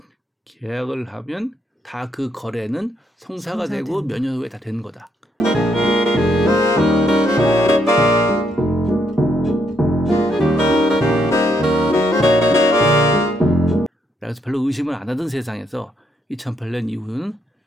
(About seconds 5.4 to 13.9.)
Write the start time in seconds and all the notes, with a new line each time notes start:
5.44 G3 C4 D#4 A#4
5.54 A#1 F3 A#3 D4 G#4
5.74 G#3 D4 F4 A#4
5.83 G#3 A#3 D4
6.05 G#3 D4 F4 A#4
6.14 F1 F3 A#3 D4 G#4
6.45 G#3 A#3 D4 F4 G#4 C5
6.76 D#2 G3 C#4 D#4 A#4
7.06 G3 C#4 D#4 A#4
7.26 G#3 C#4 F4 C5
7.37 A#1 A#2 A#3 D#4 G4 C#5
7.66 G3 A#3 C#4 D#4 G4 C#5
7.86 A#3 F4 G#4 D5
7.97 A#1
8.29 G#3 A#3 D4
8.58 F1
8.88 G#3 A#3 D4
9.18 F1 F2
9.47 G#3 A#3 D4
9.79 F1 F2
10.08 G#3 A#3 D4 F4
10.29 F3 A#3 D4 G#4
10.38 D#2 D#3 G3 A#3 C#4 G4
10.58 G3 C#4 D#4 A#4
10.69 G3 C#4 D#4
10.89 G3 C#4 D#4 A#4
11.00 A#1 D#3 A#3 C#4 G4
11.31 G3 A#3 C#4 D#4 G4 C5
11.59 D#2 F#3 C#4 D#4 A#4
11.90 F#3 C#4 D#4 A#4
12.11 G#3 C#4 F4 C5
12.19 A#1 A#3 D#4 F#4 C#5
12.41 A#3 D#4 F#4 C#5
12.50 F#3 C#4 D#4 F#4 C#5
12.54 A#3
12.71 A#3 F4 G#4 D5
12.80 A#1 D3
13.12 G#3 A#3 D4
13.40 F1 F2
13.71 G#3 A#3 D4